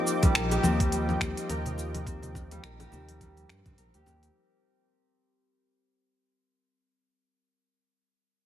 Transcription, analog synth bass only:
0.35 0.58 A#1 medium
0.64 1.16 D#2 loud
1.21 1.33 D#2 medium
1.50 2.59 D#2 loud
2.64 2.86 A#1 medium
2.92 3.45 D#2 loud
3.50 3.62 G2 medium
3.66 3.75 G2 loud
3.78 3.90 A#1 medium
3.94 4.04 D#2 medium
4.07 4.29 D#2 medium

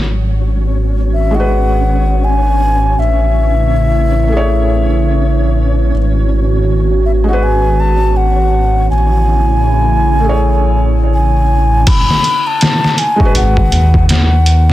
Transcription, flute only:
1.14 1.36 E5 medium
1.35 2.26 F#5 medium
2.24 3.01 G#5 loud
2.99 5.58 E5 medium
7.06 7.12 E5 medium
7.28 7.45 F#5 medium
7.43 7.81 G#5 loud
7.80 8.18 A5 loud
8.17 8.90 F#5 loud
8.90 10.83 G#5 loud
11.13 11.89 G#5 loud
11.88 12.48 B5 loud
12.47 13.00 A5 loud
12.99 13.36 G#5 loud
13.37 14.06 F#5 loud
14.10 14.72 F#5 medium

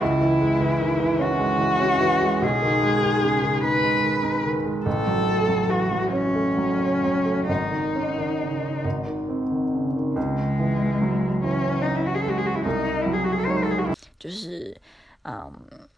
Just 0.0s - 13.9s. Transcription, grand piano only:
0.01 2.39 C#2 medium
0.21 0.54 E3 soft
0.41 0.73 G#3 soft
0.60 0.93 E3 soft
0.80 1.01 D#3 soft
1.00 1.33 E3 soft
1.19 1.52 C#4 soft
1.39 1.72 G#3 soft
1.59 1.92 E3 soft
1.80 2.13 C#4 soft
2.01 2.34 E3 soft
2.22 2.43 G#3 soft
2.42 4.81 B1 medium
2.62 2.95 D#3 soft
2.83 3.16 G#3 soft
3.03 3.36 D#3 soft
3.23 3.43 C#3 soft
3.43 3.75 D#3 soft
3.63 3.95 D#4 soft
3.83 4.16 G#3 soft
4.03 4.36 D#3 soft
4.23 4.56 D#4 soft
4.44 4.77 D#3 soft
4.65 4.86 G#3 soft
4.86 7.45 A1 soft
5.07 5.40 F#3 soft
5.27 5.61 A3 soft
5.48 5.82 F#3 soft
5.69 5.90 E3 soft
5.91 6.26 F#3 soft
6.13 6.48 C#4 soft
6.35 6.70 A3 soft
6.57 6.93 F#3 soft
6.79 7.16 C#4 soft
7.03 7.40 F#3 soft
7.25 7.49 A3 soft
7.49 8.80 G#1 soft
7.72 8.09 D#3 soft
7.95 8.32 C#4 soft
8.18 8.54 D#3 soft
8.41 8.63 C#3 soft
8.62 8.84 D#3 soft
8.85 10.12 G#1 soft
9.07 9.42 D#3 soft
9.29 9.64 C4 soft
9.51 9.86 D#3 soft
9.74 9.95 C#3 soft
9.96 10.17 D#3 soft
10.16 12.61 C#2 soft
10.59 11.28 E3 soft
11.01 11.44 F#3 soft
11.44 12.09 E3 soft
11.85 12.49 C#4 soft
12.26 12.65 G#3 soft
12.65 13.83 C2 soft
13.06 13.71 F#3 soft
13.47 13.83 G#3 soft
13.47 13.84 D#4 soft
13.88 13.94 C#2 soft

